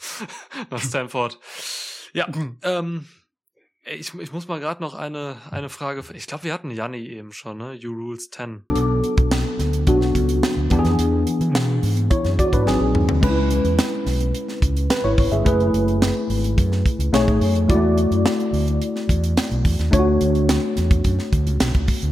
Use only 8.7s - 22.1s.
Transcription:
<<
  \new Staff \with { instrumentName = "Tine electric piano" } { \time 4/4 \key cis \phrygian \tempo 4 = 107 << { r1 | r2 <e' cis''>8 <fis' d''>16 <d' b'>8 r8. | r2. b'16 <e' cis''>8 <gis' e''>16~ | <gis' e''>16 r2. r8. |
r1 | r1 | } \\ { <fis b d' a'>2 <fis b d' fis'>4. <e b d' g' gis'>8~ | <e b d' g' gis'>2. <fis bis dis' gis'>4 | <gis cis' d' e' b'>1 | <a e' gis' b'>2. <a dis' gis' cis''>4 |
<gis a e' fis' d''>1 | <a d' eis' fis' cis''>1 | } >> }
  \new Staff \with { instrumentName = "Fingered electric bass" } { \clef bass \time 4/4 \key cis \phrygian b,,8 r16 b,,8 r16 d,8 b,,8 cis,8 r16 d,16 e,16 eis,16 | e,8 r16 e16 b,8 gis,8 r16 fis,16 r16 gis,16 gis,,16 ais,,16 dis,16 d,16 | cis,8. e,16 r8 b,,8 r8 cis,8 r16 gis,,16 gis,,16 g,,16 | fis,,8 fis,,8. r16 gis,,8 fis,8 r16 cis,16 b,,16 a,,16 fis,16 eis,16 |
e,8. fis,16 r8 d,8 r8 e,8 r16 b,,16 e,16 dis,16 | d,8 d,8. r16 e,8 fis,16 r16 d,16 cis,16 b,,16 cis,16 r16 d,16 | }
  \new DrumStaff \with { instrumentName = "Drums" } \drummode { \time 4/4 hh8 hh16 <hh bd>16 sn8 <hh sn>16 hh16 <hh bd>16 sn16 <hh bd>16 hh16 sn8 <hh bd>16 <hh sn>16 | hh8 hh16 hh16 sn8 hho16 hh16 <hh bd>16 <hh sn>16 <hh bd>16 <hh bd>16 sn8 toml16 tomfh16 | <cymc bd>8 hh16 hh16 <hh sn>8 <hho sn>16 hh16 hh16 sn16 <hh bd>16 hh16 <hh sn>8 <hho bd>16 hh16 | <hh bd>16 hh16 hh16 hh16 <hh sn>8 hho16 hh16 <hh bd>16 sn16 <hh bd>16 hh16 <hh sn>16 <hh bd>16 hho16 hh16 |
<hh bd>8 hh16 hh16 <hh sn>16 hh16 hho16 hh16 hh16 sn16 <hh bd>16 hh16 <hh sn>16 hh16 <hho bd>16 <hh sn>16 | <hh bd>8 hh16 hh16 <hh sn>8 <hh sn>16 <hh bd>16 <hh bd>16 sn16 <hh bd>16 hh16 <hh sn>16 <hh bd>16 <hho bd>16 hh16 | }
>>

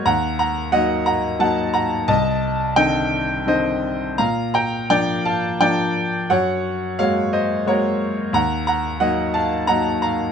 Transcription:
<<
  \new Staff \with { instrumentName = "Grand piano" } { \time 3/4 \key ees \lydian \tempo 4 = 88 <ges'' bes''>8 <ges'' bes''>8 <ees'' ges''>8 <ges'' bes''>8 <ges'' a''>8 <ges'' bes''>8 | <ees'' a''>4 <ees'' g''>4 <c'' ees''>4 | <f'' bes''>8 <g'' bes''>8 <d'' g''>8 <f'' a''>8 <d'' g''>4 | <des'' ges''>4 <des'' f''>8 <c'' ees''>8 <bes' des''>4 |
<ges'' bes''>8 <ges'' bes''>8 <ees'' ges''>8 <f'' a''>8 <ges'' bes''>8 <f'' bes''>8 | }
  \new Staff \with { instrumentName = "Grand piano" } { \time 3/4 \key ees \lydian ees,4 <ges bes ees'>4 <ges bes ees'>4 | c,4 <d ees c'>4 <d ees c'>4 | bes,4 <f bes d'>4 <f bes d'>4 | ges,4 <aes bes ges'>4 <aes bes ges'>4 |
ees,4 <ges bes ees'>4 <ges bes ees'>4 | }
>>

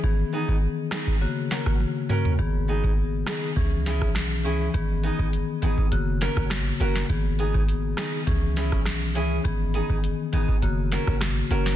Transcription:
<<
  \new Staff \with { instrumentName = "Nylon-string guitar" } { \time 4/4 \key gis \minor \tempo 4 = 102 r8 <b dis' gis'>8 r8 <b dis' gis'>8 r8 <cis' fis' ais'>8 r8 <cis' fis' ais'>8 | r8 <b dis' gis'>8 r8 <b dis' gis'>8 r8 <cis' e' gis'>8 r8 <cis' e' gis'>8 | r8 <b dis' gis'>8 r8 <b dis' gis'>8 r8 <cis' fis' ais'>8 r8 <cis' fis' ais'>8 | r8 <b dis' gis'>8 r8 <b dis' gis'>8 r8 <cis' e' gis'>8 r8 <cis' e' gis'>8 |
r8 <b dis' gis'>8 r8 <b dis' gis'>8 r8 <cis' fis' ais'>8 r8 <cis' fis' ais'>8 | }
  \new Staff \with { instrumentName = "Marimba" } { \time 4/4 \key gis \minor <dis b gis'>16 r8 <dis b gis'>16 r8 <dis b gis'>16 r16 <cis ais fis'>8. <cis ais fis'>16 r8 <cis ais fis'>16 r16 | <dis b gis'>16 r8 <dis b gis'>16 r8 <dis b gis'>16 r16 <e cis' gis'>8. <e cis' gis'>16 r8 <e cis' gis'>16 r16 | <dis b gis'>16 r8 <dis b gis'>16 r8 <dis b gis'>16 r16 <cis ais fis'>8. <cis ais fis'>16 r8 <cis ais fis'>16 r16 | <dis b gis'>16 r8 <dis b gis'>16 r8 <dis b gis'>16 r16 <e cis' gis'>8. <e cis' gis'>16 r8 <e cis' gis'>16 r16 |
<dis b gis'>16 r8 <dis b gis'>16 r8 <dis b gis'>16 r16 <cis ais fis'>8. <cis ais fis'>16 r8 <cis ais fis'>16 r16 | }
  \new Staff \with { instrumentName = "808-style bass" } { \clef bass \time 4/4 \key gis \minor r1 | gis,,4. r8 cis,8. b,,8. cis,8 | gis,,8. gis,,8 r16 gis,,16 r16 fis,,8. gis,,8. fis,,8 | gis,,4. r8 cis,8. b,,8. cis,8 |
gis,,8. gis,,8 r16 gis,,16 r16 fis,,8. gis,,8. fis,,8 | }
  \new DrumStaff \with { instrumentName = "Drums" } \drummode { \time 4/4 bd8. bd16 r8 <ss sn>16 bd16 r8 sn16 <bd ss>16 tommh8 toml16 tomfh16 | bd8. bd16 r8 <ss sn>8 bd8 sn16 <bd ss>16 <ss sn>4 | <hh bd>8 hh16 bd16 hh8 hh16 bd16 hh8 <hh sn>16 <bd ss>16 <hh ss sn>8 hh16 sn16 | <hh bd>8 hh16 bd16 hh8 <hh ss sn>8 <hh bd>8 <hh sn>16 <bd ss>16 <hh ss sn>8 hh8 |
<hh bd>8 hh16 bd16 hh8 hh16 bd16 hh8 <hh sn>16 <bd ss>16 <hh ss sn>8 hh16 sn16 | }
>>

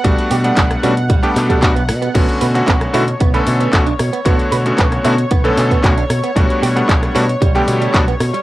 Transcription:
<<
  \new Staff \with { instrumentName = "Analog synth pad" } { \time 4/4 \key b \minor \tempo 4 = 114 fis''1 | cis''1~ | cis''1~ | cis''1 | }
  \new Staff \with { instrumentName = "Clean electric guitar" } { \time 4/4 \key b \minor g16 r16 g'16 r16 g16 r16 cis'16 r16 g16 g'16 r16 g16 r16 b16 r16 b16 | b16 r16 b'16 r16 b16 r16 e'16 r16 b16 b'16 r16 b16 r16 d'16 r16 b16 | b16 r16 b'16 r16 b16 r16 e'16 r16 b16 b'16 r16 b16 r16 d'16 r16 b16 | g16 r16 g'16 r16 g16 r16 cis'16 r16 g16 g'16 r16 g16 r16 b16 r16 g16 | }
  \new Staff \with { instrumentName = "Electric grand piano" } { \time 4/4 \key b \minor <g a b d' fis'>8. <g a b d' fis''>8. <g a b d' fis'>16 r8 <g a b d' g'>8 <g a b d' a'>16 <g a b d' fis'>16 r8. | <d a b cis' fis'>8. <d a b cis' fis'>8. <d a b cis' fis'>16 r8 <d a b cis' a'>8. <d a b cis' fis'>16 r8. | <d a b fis' cis''>8. <d a b cis' fis'>8. <d a b cis' fis'>16 r8 <d a b cis' a'>8. <d a b cis' fis'>16 r8. | <g a b d' fis'>8. <g a b d' fis''>8. <g a b d' fis'>16 r8 <d g a b g'>8. <g a b d' fis'>16 r8. | }
  \new Staff \with { instrumentName = "Picked electric bass" } { \clef bass \time 4/4 \key b \minor b,,8 b,8 b,,8 b,8 b,,8 b,8 b,,8 b,8 | b,,8 b,8 b,,8 b,8 b,,8 b,8 b,,8 b,8 | b,,8 b,8 b,,8 b,8 b,,8 b,8 b,,8 b,8 | b,,8 b,8 b,,8 b,8 b,,8 b,8 b,,8 b,8 | }
  \new DrumStaff \with { instrumentName = "Drums" } \drummode { \time 4/4 <hh bd>16 hh16 hho16 hh16 <hc hh bd>16 <hh ss>16 hho16 hh16 <hh bd>16 hh16 <hc hho>16 <hh bd>16 <hc hh bd>16 hh16 <hho ss>16 hh16 | <cymc hh bd>16 hh16 hho16 hh16 <hc hh bd>16 <hh ss>16 hho16 hh16 <hh bd>16 hh16 hho16 hh16 <hc hh bd>16 hh16 <hho ss>16 hh16 | <hh bd>16 hh16 hho16 hh16 <hc hh bd>16 <hh ss>16 hho16 hh16 <hh bd>16 hh16 <hc hho>16 <hh bd>16 <hc hh bd>16 hh16 <hho ss>16 hh16 | <hh bd>16 hh16 hho16 hh16 <hc hh bd>16 <hh ss>16 hho16 hh16 <hh bd>16 hh16 hho16 hh16 <hc hh bd>16 hh16 <hho ss>16 hh16 | }
>>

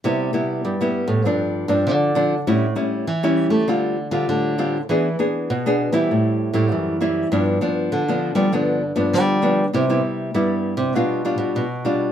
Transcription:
<<
  \new Staff \with { instrumentName = "Nylon-string guitar" } { \time 4/4 \key c \major \tempo 4 = 99 << { <g b e'>8 <g b e'>8. <g b e'>8. <f c' d'>8. <f c' d'>8. <f c' d'>16 r16 | <g cis' e'>16 r16 <g cis' e'>8 r16 <g cis' e'>8. <g c' f'>8 r16 <g c' f'>8. <g c' f'>16 r16 | <b d' gis'>16 r16 <b d' gis'>8 r16 <b d' gis'>8 <g c' e'>4 <g c' e'>8. <g c' e'>8 | <f b d'>8 <f b d'>8. <f b d'>8 <f b d'>16 <f b d'>8 r16 <f b d'>8. <f b d'>16 r16 |
<g b e'>16 <g b e'>8. <g b e'>8. r16 <g d' f'>8 <g d' f'>8. r16 <g d' f'>8 | } \\ { c4 g,4 g,4 d4 | a,4 e4 d4 a,4 | e4 b,4 a,4 e4 | g,4 d4 g,4 d4 |
c4 g,4 b,4 b,4 | } >> }
  \new Staff \with { instrumentName = "Nylon-string guitar" } { \clef bass \time 4/4 \key c \major c8 r8 g8. a,16 g,8. g,16 d4 | a,8 r8 e8. a16 d8. d16 d4 | e8 r8 b,8. e16 a,8. a,16 fis,4 | g,8 r8 d8. g16 d8. g,16 g4 |
c8 r8 g8. c16 b,8. b,16 b,4 | }
>>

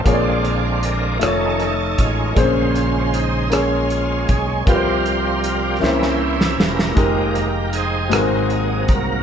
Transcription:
<<
  \new Staff \with { instrumentName = "String section" } { \time 6/8 \key f \minor \tempo 4. = 52 << { <d'' bes''>4. <ees'' des'''>4. | <des' aes'' c'''>2. | <f'' g'' c'''>4. <des' e'' c'''>4. | <ees'' g''>4. <c'' ges''>4. | } \\ { <f'' aes''>4. a''4. | bes''2. | bes''2. | f''2. | } >> }
  \new Staff \with { instrumentName = "Grand piano" } { \time 6/8 \key f \minor <bes f' aes' des'' d''>4 r8 <a ees' f' des''>4 r8 | <bes c' des' aes' c''>4 r8 <bes des' aes' des''>4 r8 | <bes f' g' b' c''>4 r8 <bes des' e' c''>4 r8 | <aes ees' g' bes'>4 r8 <aes c' ges' bes'>4 r8 | }
  \new Staff \with { instrumentName = "Grand piano" } { \clef bass \time 6/8 \key f \minor bes,4. r4. | bes,4. r4. | c4. c4. | r4. aes,4. | }
  \new Staff \with { instrumentName = "Tonewheel organ" } { \time 6/8 \key f \minor << { f'4 bes'8 a'4 f'8~ | f'4 ees'8 f'4 aes'8 | c''4 f'8 g'4 bes'8~ | bes'4 c''4 r8 bes'8 | } \\ { d'4. ees'4 <aes des'>8~ | <aes des'>4 r8 <aes des'>4. | <f' g'>4. e'4 g'8~ | g'4 <ees' aes'>4. r8 | } >> }
  \new Staff \with { instrumentName = "Tonewheel organ" } { \clef bass \time 6/8 \key f \minor <d aes c'>4. <ees a des'>8 r4 | <des aes c''>4. r4. | <f g bes>4. <e bes des'>4. | <ees f aes bes>8 r4 <c ges bes>4. | }
  \new Staff \with { instrumentName = "Fingered electric bass" } { \clef bass \time 6/8 \key f \minor bes,,4. f,,4 a,,8 | bes,,2~ bes,,8 b,,8 | c,4. c,4 e,,8 | f,,4. aes,,4 c,8 | }
  \new DrumStaff \with { instrumentName = "Drums" } \drummode { \time 6/8 <hh bd>8 hh8 hh8 <hh ss>8 <hh ss>8 <hh bd>8 | <hh bd>8 <hh ss>8 hh8 <hh ss>8 hh8 <hh bd>8 | <hh bd>8 hh8 hh8 sn16 sn8 sn16 sn16 sn16 | <hh bd>8 <hh ss>8 hh8 <hh ss>8 hh8 <hh bd>8 | }
>>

